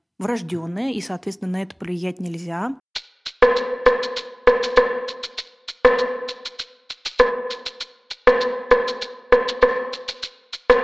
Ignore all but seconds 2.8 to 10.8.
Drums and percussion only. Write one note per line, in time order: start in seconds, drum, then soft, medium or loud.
2.96 shaker medium
3.26 shaker medium
3.42 cross-stick loud
3.42 shaker medium
3.56 shaker medium
3.86 cross-stick medium
3.86 shaker medium
4.03 shaker medium
4.17 shaker medium
4.47 cross-stick medium
4.47 shaker soft
4.63 shaker medium
4.76 cross-stick medium
4.76 shaker medium
5.08 shaker soft
5.23 shaker medium
5.38 shaker medium
5.68 shaker medium
5.85 cross-stick loud
5.85 shaker medium
5.99 shaker medium
6.29 shaker medium
6.46 shaker medium
6.59 shaker medium
6.90 shaker soft
7.06 shaker medium
7.19 cross-stick medium
7.19 shaker medium
7.51 shaker soft
7.66 shaker medium
7.81 shaker medium
8.11 shaker medium
8.27 cross-stick loud
8.27 shaker medium
8.41 shaker medium
8.71 cross-stick medium
8.71 shaker medium
8.88 shaker medium
9.02 shaker medium
9.32 cross-stick medium
9.32 shaker soft
9.48 shaker medium
9.62 cross-stick medium
9.62 shaker medium
9.93 shaker soft
10.08 shaker medium
10.23 shaker medium
10.53 shaker medium
10.70 cross-stick loud
10.70 shaker medium